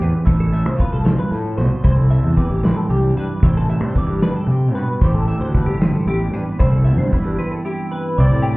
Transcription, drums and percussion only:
0.00 closed hi-hat medium
0.26 kick loud
0.26 closed hi-hat medium
0.53 closed hi-hat medium
0.79 kick medium
0.79 closed hi-hat medium
1.06 snare loud
1.06 closed hi-hat medium
1.33 closed hi-hat medium
1.59 closed hi-hat medium
1.84 kick loud
1.84 closed hi-hat medium
2.11 closed hi-hat medium
2.37 kick medium
2.37 closed hi-hat medium
2.65 snare loud
2.65 closed hi-hat medium
2.91 closed hi-hat medium
3.17 closed hi-hat medium
3.43 kick loud
3.43 closed hi-hat medium
3.69 closed hi-hat medium
3.96 kick medium
3.96 closed hi-hat medium
4.22 snare loud
4.22 closed hi-hat medium
4.49 closed hi-hat soft
4.76 closed hi-hat medium
5.02 kick loud
5.02 closed hi-hat medium
5.28 closed hi-hat medium
5.55 kick medium
5.55 closed hi-hat medium
5.81 snare loud
5.81 closed hi-hat medium
6.08 closed hi-hat medium
6.34 closed hi-hat medium
6.60 kick loud
6.60 closed hi-hat medium
6.87 closed hi-hat medium
7.13 kick medium
7.13 closed hi-hat soft

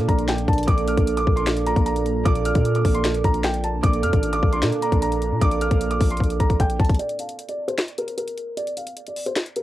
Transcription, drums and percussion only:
0.09 kick medium
0.09 closed hi-hat medium
0.18 closed hi-hat medium
0.28 finger snap medium
0.28 snare loud
0.28 closed hi-hat medium
0.38 closed hi-hat medium
0.48 kick loud
0.48 closed hi-hat soft
0.53 closed hi-hat soft
0.58 closed hi-hat medium
0.63 closed hi-hat medium
0.68 kick loud
0.68 closed hi-hat medium
0.78 closed hi-hat medium
0.88 closed hi-hat medium
0.97 kick loud
0.97 closed hi-hat medium
1.07 closed hi-hat medium
1.17 closed hi-hat medium
1.27 kick medium
1.37 closed hi-hat medium
1.47 finger snap loud
1.47 snare loud
1.47 closed hi-hat medium
1.57 closed hi-hat medium
1.67 closed hi-hat medium
1.76 kick medium
1.76 closed hi-hat medium
1.86 closed hi-hat medium
1.96 closed hi-hat medium
2.06 closed hi-hat medium
2.26 kick loud
2.26 closed hi-hat medium
2.36 closed hi-hat medium
2.45 closed hi-hat medium
2.55 kick loud
2.55 closed hi-hat medium
2.65 closed hi-hat medium
2.75 closed hi-hat medium
2.85 kick medium
2.85 open hi-hat loud
2.95 closed hi-hat medium
3.05 finger snap medium
3.05 snare loud
3.05 closed hi-hat medium
3.14 closed hi-hat medium
3.24 kick medium
3.24 closed hi-hat medium
3.34 closed hi-hat medium
3.44 finger snap medium
3.44 snare loud
3.44 closed hi-hat medium
3.54 closed hi-hat medium
3.64 closed hi-hat medium
3.83 kick loud
3.83 closed hi-hat medium
3.93 closed hi-hat medium
4.03 closed hi-hat medium
4.13 kick loud
4.13 closed hi-hat medium
4.23 closed hi-hat medium
4.33 closed hi-hat medium
4.43 kick medium
4.53 closed hi-hat medium
4.62 finger snap medium
4.62 snare loud
4.62 closed hi-hat medium
4.72 closed hi-hat medium
4.82 closed hi-hat medium
4.92 kick loud
4.92 closed hi-hat medium
5.02 closed hi-hat medium
5.12 closed hi-hat medium
5.22 closed hi-hat medium
5.41 kick loud
5.41 closed hi-hat medium
5.51 closed hi-hat medium
5.61 closed hi-hat medium
5.71 kick loud
5.71 closed hi-hat medium
5.81 closed hi-hat medium
5.91 closed hi-hat medium
6.01 kick loud
6.01 open hi-hat loud
6.10 closed hi-hat soft
6.17 kick medium
6.17 closed hi-hat soft
6.24 closed hi-hat medium
6.30 closed hi-hat medium
6.40 kick medium
6.40 closed hi-hat medium
6.50 kick medium
6.50 closed hi-hat medium
6.60 kick medium
6.60 closed hi-hat medium
6.70 closed hi-hat medium
6.80 kick loud
6.80 closed hi-hat soft
6.85 closed hi-hat soft
6.89 kick loud
6.89 closed hi-hat medium
6.94 closed hi-hat medium
6.99 closed hi-hat medium
7.09 closed hi-hat medium
7.19 closed hi-hat medium
7.29 closed hi-hat medium
7.39 closed hi-hat medium
7.49 closed hi-hat medium
7.68 closed hi-hat medium
7.78 finger snap medium
7.78 snare loud
7.78 closed hi-hat medium
7.88 closed hi-hat soft
7.98 closed hi-hat medium
8.08 closed hi-hat medium
8.18 closed hi-hat medium
8.28 closed hi-hat medium
8.38 closed hi-hat medium
8.57 closed hi-hat medium
8.67 closed hi-hat soft
8.77 closed hi-hat medium
8.87 closed hi-hat medium
8.97 closed hi-hat medium
9.07 closed hi-hat medium
9.16 open hi-hat loud
9.26 closed hi-hat medium
9.36 finger snap medium
9.36 snare loud
9.36 closed hi-hat medium
9.46 closed hi-hat medium
9.56 closed hi-hat medium

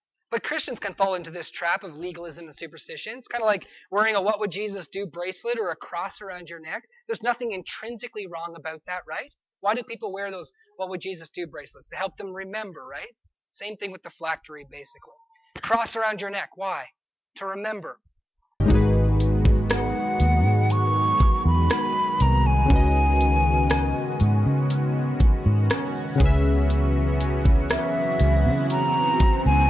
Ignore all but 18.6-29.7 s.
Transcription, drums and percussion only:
18.70 kick loud
18.70 closed hi-hat medium
19.20 closed hi-hat medium
19.45 kick medium
19.70 cross-stick loud
19.70 closed hi-hat medium
20.20 closed hi-hat medium
20.70 closed hi-hat medium
21.20 kick loud
21.20 closed hi-hat medium
21.70 cross-stick loud
21.70 closed hi-hat medium
22.20 closed hi-hat medium
22.70 kick loud
22.70 closed hi-hat medium
23.21 closed hi-hat medium
23.70 cross-stick loud
23.70 closed hi-hat medium
24.20 closed hi-hat medium
24.70 closed hi-hat medium
25.20 kick medium
25.20 closed hi-hat medium
25.70 cross-stick loud
25.70 closed hi-hat medium
26.20 kick loud
26.20 closed hi-hat medium
26.70 closed hi-hat medium
27.21 closed hi-hat medium
27.45 kick medium
27.70 cross-stick loud
27.70 closed hi-hat medium
28.20 closed hi-hat medium
28.70 closed hi-hat medium
29.20 kick loud
29.20 closed hi-hat medium

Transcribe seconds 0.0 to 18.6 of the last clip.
But Christians can fall into this trap of legalism and superstition. It's kind of like wearing a What Would Jesus Do bracelet or a cross around your neck. There's nothing intrinsically wrong about that, right? Why do people wear those What Would Jesus Do bracelets? To help them remember, right? Same thing with the phylactery, basically. Cross around your neck. Why? To remember.